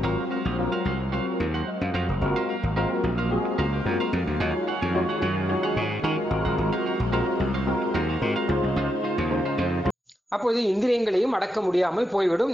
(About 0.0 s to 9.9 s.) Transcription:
Already playing: F#3 G#3 C4
0.03 G#1 F#3 C4 F4 F#4 A#4 C5 F5
0.30 F#4 C5 F5
0.45 A#1 F#4 C5 F5
0.58 F#3 C4 F4 A#4, muted clean electric guitar stroke
0.72 F#4 C5 F5
0.85 C2 F#4 C5 F5
0.99 muted clean electric guitar stroke
1.12 F#3 C4 F4 F#4 A#4 C5 F5
1.27 muted clean electric guitar stroke
1.40 D#2, muted clean electric guitar stroke
1.54 F#4 C5 F#5
1.68 C5 D#5
1.81 F#2 F5, muted clean electric guitar stroke
1.94 F2 F#4 C5 F5
2.09 F1 F#4 A#4, muted clean electric guitar stroke
2.21 F#1 F#3 G#3 A#3 C4 F4 F#4 A#4 F5, muted clean electric guitar stroke
2.36 A#4 C5 F5
2.49 A#4 C5 F5
2.63 G#1, muted clean electric guitar stroke
2.76 G#3 C4 F4 F#4 A#4 C5 F5
2.91 muted clean electric guitar stroke
3.04 A#1, muted clean electric guitar stroke
3.18 A#4 C5 F5
3.31 G#3 C4 F4 F#4 G#4, muted clean electric guitar stroke
3.45 muted clean electric guitar stroke
3.58 C#2 A#4 C5 F5
3.73 A#4 C5 F5
3.85 F#2 G#3 C4 F4 F#4 A#4, muted clean electric guitar stroke
4.00 A#4 C5 F5
4.13 F2, muted clean electric guitar stroke
4.27 D2, muted clean electric guitar stroke
4.39 D#2 D#3 F#3 G#3 C#4 D#4 F4 F#4 G#4 C#5 F#5
4.55 muted clean electric guitar stroke
4.67 G#4 C#5 F#5
4.81 F2 G#4 C#5 G#5
4.94 G#3 D#4 F4 F#4 C#5, muted clean electric guitar stroke
5.09 G#4 C#5 F#5
5.21 F#2 G#4 C#5 F#5
5.36 muted clean electric guitar stroke
5.48 G#3 D#4 F4 F#4 C#5, muted clean electric guitar stroke
5.63 G#4 C#5 F#5
5.76 G#2 G#4 C#5 G#5
5.91 muted clean electric guitar stroke
6.03 D#3 G#3 D#4 F4 F#4 G#4 A#4 C#5 F#5
6.18 muted clean electric guitar stroke
6.30 G#1 G#3 C4 F4 F#4 A#4 C5, muted clean electric guitar stroke
6.45 G1 F#4 C5 F#5
6.58 G#1, muted clean electric guitar stroke
6.73 F#4 C5 F5
6.86 F#4 C5 F5
7.00 A#1, muted clean electric guitar stroke
7.12 G#3 C4 F4 F#4 A#4 C5 F5
7.27 muted clean electric guitar stroke
7.40 C2, muted clean electric guitar stroke
7.54 F#4 C5 F5
7.66 G#3 C4 F4 F#4 A#4, muted clean electric guitar stroke
7.82 muted clean electric guitar stroke
7.94 D#2 F#4 C5 F5
8.09 F#4 C5 F5
8.21 G#2 G#3 C4 F4 F#4 A#4, muted clean electric guitar stroke
8.36 F#4 C5 F5
8.48 C#2 C#3 G#3 C#4 D#4 F4 C5, muted clean electric guitar stroke
8.63 C2, muted clean electric guitar stroke
8.76 C#2 D#4 F4 C5
8.91 muted clean electric guitar stroke
9.04 D#4 F4 C5
9.18 D#2 D#4 F4 C#5
9.30 G#3 C#4 D#4 F4 C5, muted clean electric guitar stroke
9.45 D#4 F4 C5
9.58 F2 D#4 F4 C5
9.72 muted clean electric guitar stroke
9.85 C2 G#3 C#4 D#4 F4 C5, muted clean electric guitar stroke

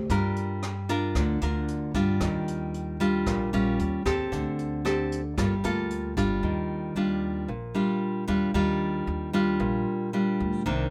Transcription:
0.10 G2 G3 D4 F4 A#4, kick, closed hi-hat
0.36 closed hi-hat
0.63 cross-stick, closed hi-hat
0.89 D4 F4 A#4, closed hi-hat
1.15 D2 D3, kick, cross-stick, closed hi-hat
1.41 D2 D4 F4 A#4, closed hi-hat
1.68 closed hi-hat
1.94 G2 G3 D4 F4, kick, closed hi-hat
2.20 D#2 D#3, kick, cross-stick, closed hi-hat
2.48 closed hi-hat
2.74 closed hi-hat
3.00 G3 D4 F4, closed hi-hat
3.26 A#1 A#2, kick, cross-stick, closed hi-hat
3.53 A#1 G3 C#4 F4, closed hi-hat
3.79 D#2, closed hi-hat
4.05 D#2 C4 G4 A4, kick, cross-stick, closed hi-hat
4.32 D2 D3, kick, closed hi-hat
4.59 closed hi-hat
4.85 C4 G4 A4, cross-stick, closed hi-hat
5.12 closed hi-hat
5.37 G1 G3 A#3 F4 A4, kick, cross-stick, closed hi-hat
5.64 D2 A#3 F4 A4, closed hi-hat
5.91 closed hi-hat
6.17 G1 G3 D4 F4, kick, closed hi-hat
6.43 D#2 D#3
6.96 D#2 G3 D4 F4
7.48 A#1 A#2
7.75 G3 D4 F4
8.28 D#2 G3 D4 F4
8.54 D#2 D#3 G3 D4 F4
9.07 D#2
9.33 G3 D4 F4
9.60 A#1 A#2
10.13 G3 D4 F4
10.40 D2
10.66 C2 C3 D#3 A#3 D4

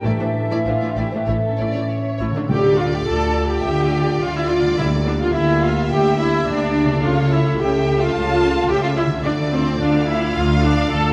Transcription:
Already playing: E4 E5
0.04 A1 A2 E3 A3 E4 A4 D5 E5
0.19 A2 A3 D4 C5
0.24 D4
0.45 A4
0.51 A2 A3 E4 D5
0.65 A1 A2 A3 D4 F4 C5 E5
0.81 A2 A3 E4 D5
0.86 D5
0.96 A1 A2 A3 E4 G4 D5
1.06 A4
1.11 A2 A3 D4 C5
1.26 A1 A2 A3 E4 A4 C#5
1.48 C#4
1.57 A1 A2 A3 E4 C#5 D5
1.68 A4 C#5
1.75 A2 A3 E4
1.89 C#5 E5
2.09 C#5
2.18 A1 A2 A3 E4 C#5
2.30 D3 A4
2.34 A2 A3 D4 A#4
2.40 F4
2.44 A4
2.49 D2 D3 A3 F4 G4 D5 G5
2.79 F4 F5
2.93 G4 G5
3.06 D2 D3 A4 A5
3.50 G4 G5
3.63 D2 D3 E5
3.91 D5
4.21 D2 D3 F4 F5
4.36 E4 E5
4.49 F4 F5
4.61 D3
4.65 G3
4.70 E4
4.74 E4 A#4 E5
4.79 D2 D3 A#3 G4
5.05 D4 D5
5.19 F4 F5
5.32 D2 D3 E4 E5
5.61 F4 F5
5.90 D2 D3 G4 G5
6.18 E4 E5
6.45 D2 D3 D4 D5
6.84 C#3
6.89 A3
6.93 E4
6.98 A4
7.02 C#2 C#3 A3 F4 A4 C#5 F5
7.31 E4 E5
7.59 C#2 C#3 G4 E5 G5
8.00 F4 F5
8.14 C#2 C#3 A5
8.68 C#2 C#3 G4 E5 G5
8.83 F4 F5
8.96 E4 E5
9.06 D3
9.11 A3
9.15 F4
9.20 A4
9.24 D2 D3 D4 F4 D5
9.51 C4 C5
9.80 D2 D3 D4 D5 F5
10.07 E4 E5
10.35 D2 D3 F4 F5
10.63 D4 D5
10.90 D2 D3 A4 A5

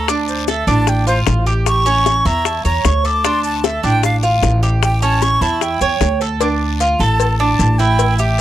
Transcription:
Already playing: D2 A#5
0.08 D4 A5, high bongo, long guiro, maracas
0.28 C5, maracas
0.48 A4 E5, high bongo, short guiro, maracas
0.67 A1 D4 A5, short guiro, maracas
0.87 G5, high bongo, long guiro, maracas
1.07 F4 C5, maracas
1.27 A1, high bongo, low bongo, short guiro, maracas
1.46 G4, short guiro, maracas
1.66 C#6, high bongo, long guiro, maracas
1.86 C#4, high bongo, maracas
2.06 high bongo, short guiro, maracas
2.25 E2 E4 A#5, high bongo, short guiro, maracas
2.45 A5, high bongo, long guiro, maracas
2.65 E2 C#5 A#5, high bongo, maracas
2.85 D2 C#6, high bongo, low bongo, short guiro, maracas
3.05 A4 D6, short guiro, maracas
3.24 D4 C6, high bongo, long guiro, maracas
3.44 A5, maracas
3.64 A4 E5, high bongo, short guiro, maracas
3.83 A1 D4 G5, short guiro, maracas
4.03 F5, high bongo, long guiro, maracas
4.23 F4, maracas
4.42 A1, high bongo, low bongo, short guiro, maracas
4.63 G4, short guiro, maracas
4.83 G5, high bongo, long guiro, maracas
5.02 C#4 A5, high bongo, maracas
5.22 C#6, high bongo, short guiro, maracas
5.41 E2 E4 A5, high bongo, short guiro, maracas
5.61 G5, high bongo, long guiro, maracas
5.81 E2 C#5, high bongo, maracas
6.01 D2, high bongo, low bongo, short guiro, maracas
6.21 A4, short guiro, maracas
6.41 D4, cowbell, long guiro, maracas
6.80 F4, cowbell, short guiro, maracas
7.00 A1 A4 A5, short guiro, maracas
7.20 cowbell, long guiro, maracas
7.39 D4 A5
7.59 A1, cowbell, short guiro, maracas
7.78 E4 G5, cowbell, short guiro, maracas
7.99 cowbell, long guiro, maracas
8.18 G4 E5, maracas

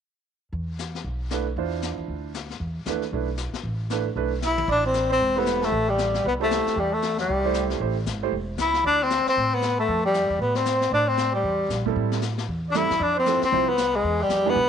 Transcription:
0.53 E2, brush sweep
0.79 snare, hi-hat pedal
0.95 snare
1.04 B1, brush sweep
1.30 A3 D4 E4 B4, snare, hi-hat pedal
1.57 E2 D4 E4 F4 C5, brush sweep
1.82 snare, hi-hat pedal
1.98 D#2
2.08 D2, brush sweep
2.34 snare, hi-hat pedal
2.50 snare
2.60 E2, brush sweep
2.86 D#2 A3 D4 E4 B4, snare, hi-hat pedal
3.02 snare
3.12 B1 A3 D4 E4 B4, brush sweep
3.37 snare, hi-hat pedal
3.53 muted upright bass stroke, snare
3.63 A1, brush sweep
3.90 A3 D4 E4 B4, snare, hi-hat pedal
4.16 B1 A3 D4 E4 B4, brush sweep
4.42 E5, snare, hi-hat pedal
4.46 E4
4.58 high tom
4.68 A1 D4 D5, brush sweep, kick, ride
4.85 C4 C5
4.93 snare, hi-hat pedal
5.10 C4 C5
5.20 E1, brush sweep
5.36 A3 B3 E4 G4 B4 C5
5.46 snare, hi-hat pedal
5.62 A3 A4, snare
5.72 A1, brush sweep
5.88 G3 G4
5.98 snare, hi-hat pedal
6.14 snare
6.24 C2 B3 B4, brush sweep
6.40 A3 E4 G4 A4 C5
6.51 snare, hi-hat pedal
6.66 muted upright bass stroke, snare
6.76 E2 G3 G4, brush sweep
6.91 A3 A4
7.02 snare, hi-hat pedal
7.18 G3 G4, snare
7.28 C2, brush sweep
7.44 A3 E4 G4 C5
7.54 snare, hi-hat pedal
7.70 snare
7.80 A1 A3 E4 G4 C5, brush sweep
8.06 G#1, snare, hi-hat pedal
8.23 A3 E4 G4 C5
8.32 E1, brush sweep
8.58 C#2 E4 E5, snare, hi-hat pedal
8.74 snare
8.84 D2 D4 D5, brush sweep
9.02 C4 C5
9.10 snare, hi-hat pedal
9.26 C4 C5, muted upright bass stroke, snare
9.36 A2, brush sweep
9.54 B3 B4
9.62 snare, hi-hat pedal
9.78 A3 A4
9.88 F2, brush sweep
10.04 G3 G4
10.14 snare, hi-hat pedal
10.29 E2
10.39 A2 B3 B4, brush sweep
10.55 C4 C5, snare
10.65 snare, hi-hat pedal
10.81 snare
10.91 A2 D4 D5, brush sweep
11.07 C4 C5
11.17 snare, hi-hat pedal
11.32 G3 G4
11.43 E2, brush sweep
11.69 A#1, snare, hi-hat pedal
11.86 G3 C4 E4 A4, kick
11.96 A2, brush sweep
12.12 snare
12.22 snare, hi-hat pedal
12.38 snare
12.48 E2, brush sweep
12.69 D4 D5
12.74 G3 C4 E4 A4 E5, snare, hi-hat pedal
12.90 F#2, snare
13.00 F2 D4 D5, brush sweep
13.16 C5
13.20 C4
13.26 F3 C4 E4 A4, snare, hi-hat pedal
13.42 C4 C5, muted upright bass stroke, snare
13.52 C2 F3 C4 E4 C5, brush sweep
13.67 B3 B4
13.78 snare, hi-hat pedal
13.95 G#3 G#4
14.04 E2, brush sweep
14.21 G3 G4
14.29 F2, snare, hi-hat pedal
14.45 E3 G#3 D4 G4 B4
14.50 B3
14.55 B1, brush sweep

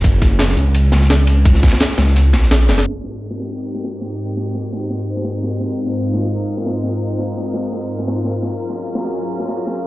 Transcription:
0.04 F#1, kick, closed hi-hat, ride
0.22 kick, snare, closed hi-hat, ride
0.39 snare, closed hi-hat, ride
0.48 snare
0.57 C#2, closed hi-hat
0.74 closed hi-hat, ride
0.92 C#2, snare, closed hi-hat, ride
1.02 snare
1.10 snare, closed hi-hat, ride
1.27 closed hi-hat, ride
1.45 kick, closed hi-hat, ride
1.54 snare
1.63 kick, snare, closed hi-hat, ride
1.67 snare, ride
1.71 snare, ride
1.80 snare, closed hi-hat, ride
1.90 snare
1.98 C#2, snare, closed hi-hat, ride
2.07 snare
2.16 snare, closed hi-hat, ride
2.33 A#1, snare, closed hi-hat, ride
2.42 snare
2.51 A#1, snare, closed hi-hat, ride
2.69 F#1, snare, closed hi-hat
2.78 snare, ride
2.87 G#2 C4 D#4 G4 A#4, ride, crash
3.04 snare, ride
3.22 ride
3.31 snare
3.40 snare, ride
3.57 ride
3.75 snare, ride
3.84 snare
3.92 ride
4.01 snare
4.10 ride
4.28 ride
4.37 snare
4.46 ride
4.55 snare
4.64 ride
4.73 snare
4.81 ride
4.90 snare
4.99 ride
5.16 snare, ride
5.24 snare
5.34 ride
5.43 snare
5.52 ride
5.60 snare
5.69 F4, ride
5.86 snare, ride
6.04 ride
6.14 snare
6.22 snare, ride
6.39 ride
6.57 snare, ride
6.66 snare
6.75 ride
6.84 snare
6.92 ride
7.10 ride
7.18 snare
7.28 ride
7.37 snare
7.46 ride
7.54 snare
7.63 ride
7.72 snare
7.81 ride
7.99 snare, ride
8.07 snare
8.16 ride
8.25 snare
8.34 ride
8.42 snare
8.51 F#3 C#4 G#4, ride
8.69 snare, ride
8.87 ride
8.95 snare
9.04 snare, ride
9.21 ride
9.40 snare, ride
9.48 snare
9.57 ride
9.67 snare
9.75 ride

